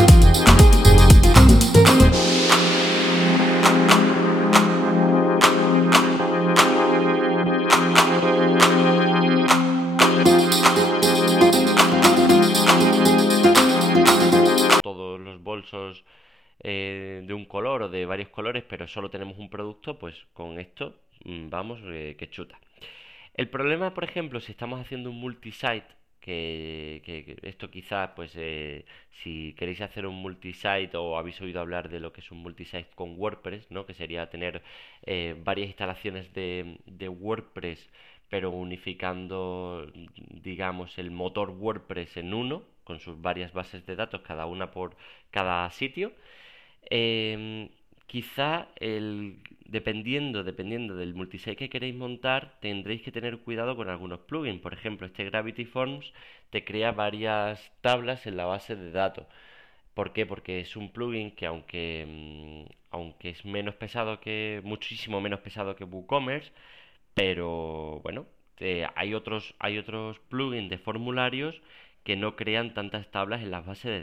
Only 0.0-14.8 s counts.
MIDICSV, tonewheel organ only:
0, 0, Header, 1, 2, 480
1, 0, Start_track
1, 0, Key_signature, -4, "minor"
1, 0, Tempo, 508475
1, 82, Time_signature, 4, 2, 24, 8
1, 13973, End_track
2, 0, Start_track
2, 0, Title_t, "Tonewheel organ"
2, 0, Program_c, 0, 16
2, 81, Note_on_c, 0, 63, 85
2, 81, Note_on_c, 0, 68, 75
2, 82, Note_on_c, 0, 67, 77
2, 82, Note_on_c, 0, 72, 91
2, 1254, Note_off_c, 0, 63, 0
2, 1254, Note_off_c, 0, 67, 0
2, 1254, Note_off_c, 0, 68, 0
2, 1254, Note_off_c, 0, 72, 0
2, 1761, Note_on_c, 0, 67, 74
2, 1761, Note_on_c, 0, 68, 72
2, 1762, Note_on_c, 0, 63, 84
2, 1762, Note_on_c, 0, 72, 93
2, 1974, Note_off_c, 0, 63, 0
2, 1974, Note_off_c, 0, 67, 0
2, 1974, Note_off_c, 0, 68, 0
2, 1974, Note_off_c, 0, 72, 0
2, 2000, Note_on_c, 0, 68, 67
2, 2000, Note_on_c, 0, 72, 84
2, 2001, Note_on_c, 0, 53, 74
2, 2001, Note_on_c, 0, 63, 68
2, 2001, Note_on_c, 0, 67, 69
2, 3174, Note_off_c, 0, 53, 0
2, 3174, Note_off_c, 0, 63, 0
2, 3174, Note_off_c, 0, 67, 0
2, 3174, Note_off_c, 0, 68, 0
2, 3174, Note_off_c, 0, 72, 0
2, 3201, Note_on_c, 0, 63, 61
2, 3201, Note_on_c, 0, 68, 64
2, 3201, Note_on_c, 0, 72, 74
2, 3202, Note_on_c, 0, 53, 65
2, 3202, Note_on_c, 0, 67, 60
2, 3894, Note_off_c, 0, 53, 0
2, 3894, Note_off_c, 0, 63, 0
2, 3894, Note_off_c, 0, 68, 0
2, 3894, Note_off_c, 0, 72, 0
2, 3895, Note_off_c, 0, 67, 0
2, 3922, Note_on_c, 0, 53, 74
2, 3922, Note_on_c, 0, 63, 71
2, 3922, Note_on_c, 0, 67, 70
2, 3922, Note_on_c, 0, 68, 65
2, 3922, Note_on_c, 0, 72, 85
2, 5094, Note_off_c, 0, 53, 0
2, 5095, Note_off_c, 0, 63, 0
2, 5095, Note_off_c, 0, 67, 0
2, 5095, Note_off_c, 0, 68, 0
2, 5095, Note_off_c, 0, 72, 0
2, 5123, Note_on_c, 0, 63, 60
2, 5124, Note_on_c, 0, 53, 67
2, 5124, Note_on_c, 0, 67, 63
2, 5124, Note_on_c, 0, 68, 60
2, 5124, Note_on_c, 0, 72, 75
2, 5815, Note_off_c, 0, 63, 0
2, 5815, Note_off_c, 0, 68, 0
2, 5815, Note_off_c, 0, 72, 0
2, 5816, Note_off_c, 0, 53, 0
2, 5816, Note_off_c, 0, 67, 0
2, 5843, Note_on_c, 0, 53, 76
2, 5843, Note_on_c, 0, 63, 67
2, 5843, Note_on_c, 0, 67, 71
2, 5843, Note_on_c, 0, 68, 70
2, 5844, Note_on_c, 0, 72, 84
2, 7015, Note_off_c, 0, 53, 0
2, 7015, Note_off_c, 0, 63, 0
2, 7015, Note_off_c, 0, 67, 0
2, 7015, Note_off_c, 0, 68, 0
2, 7016, Note_off_c, 0, 72, 0
2, 7042, Note_on_c, 0, 53, 65
2, 7042, Note_on_c, 0, 63, 61
2, 7042, Note_on_c, 0, 67, 61
2, 7042, Note_on_c, 0, 68, 61
2, 7042, Note_on_c, 0, 72, 70
2, 7735, Note_off_c, 0, 53, 0
2, 7735, Note_off_c, 0, 63, 0
2, 7735, Note_off_c, 0, 67, 0
2, 7735, Note_off_c, 0, 68, 0
2, 7735, Note_off_c, 0, 72, 0
2, 7760, Note_on_c, 0, 63, 66
2, 7760, Note_on_c, 0, 67, 68
2, 7760, Note_on_c, 0, 72, 82
2, 7761, Note_on_c, 0, 53, 76
2, 7761, Note_on_c, 0, 68, 70
2, 8934, Note_off_c, 0, 53, 0
2, 8934, Note_off_c, 0, 63, 0
2, 8934, Note_off_c, 0, 67, 0
2, 8934, Note_off_c, 0, 68, 0
2, 8934, Note_off_c, 0, 72, 0
2, 9443, Note_on_c, 0, 53, 71
2, 9443, Note_on_c, 0, 63, 67
2, 9443, Note_on_c, 0, 67, 68
2, 9443, Note_on_c, 0, 68, 62
2, 9443, Note_on_c, 0, 72, 82
2, 9655, Note_off_c, 0, 53, 0
2, 9655, Note_off_c, 0, 63, 0
2, 9655, Note_off_c, 0, 67, 0
2, 9655, Note_off_c, 0, 68, 0
2, 9655, Note_off_c, 0, 72, 0
2, 9682, Note_on_c, 0, 63, 66
2, 9682, Note_on_c, 0, 72, 81
2, 9683, Note_on_c, 0, 53, 74
2, 9683, Note_on_c, 0, 67, 71
2, 9683, Note_on_c, 0, 68, 70
2, 10855, Note_off_c, 0, 53, 0
2, 10855, Note_off_c, 0, 63, 0
2, 10855, Note_off_c, 0, 67, 0
2, 10855, Note_off_c, 0, 68, 0
2, 10855, Note_off_c, 0, 72, 0
2, 10885, Note_on_c, 0, 53, 68
2, 10885, Note_on_c, 0, 63, 65
2, 10885, Note_on_c, 0, 68, 63
2, 10886, Note_on_c, 0, 67, 60
2, 10886, Note_on_c, 0, 72, 71
2, 11576, Note_off_c, 0, 53, 0
2, 11576, Note_off_c, 0, 63, 0
2, 11576, Note_off_c, 0, 67, 0
2, 11576, Note_off_c, 0, 68, 0
2, 11576, Note_off_c, 0, 72, 0
2, 11603, Note_on_c, 0, 68, 70
2, 11604, Note_on_c, 0, 53, 80
2, 11604, Note_on_c, 0, 63, 69
2, 11604, Note_on_c, 0, 67, 68
2, 11604, Note_on_c, 0, 72, 82
2, 12775, Note_off_c, 0, 68, 0
2, 12776, Note_off_c, 0, 53, 0
2, 12776, Note_off_c, 0, 63, 0
2, 12776, Note_off_c, 0, 67, 0
2, 12776, Note_off_c, 0, 72, 0
2, 12803, Note_on_c, 0, 63, 64
2, 12803, Note_on_c, 0, 67, 63
2, 12803, Note_on_c, 0, 68, 62
2, 12804, Note_on_c, 0, 53, 68
2, 12804, Note_on_c, 0, 72, 79
2, 13495, Note_off_c, 0, 63, 0
2, 13495, Note_off_c, 0, 67, 0
2, 13495, Note_off_c, 0, 68, 0
2, 13496, Note_off_c, 0, 53, 0
2, 13496, Note_off_c, 0, 72, 0
2, 13523, Note_on_c, 0, 53, 77
2, 13523, Note_on_c, 0, 63, 73
2, 13523, Note_on_c, 0, 67, 72
2, 13523, Note_on_c, 0, 68, 73
2, 13523, Note_on_c, 0, 72, 87
2, 13973, Note_off_c, 0, 53, 0
2, 13973, Note_off_c, 0, 63, 0
2, 13973, Note_off_c, 0, 67, 0
2, 13973, Note_off_c, 0, 68, 0
2, 13973, Note_off_c, 0, 72, 0
2, 13973, End_track
0, 0, End_of_file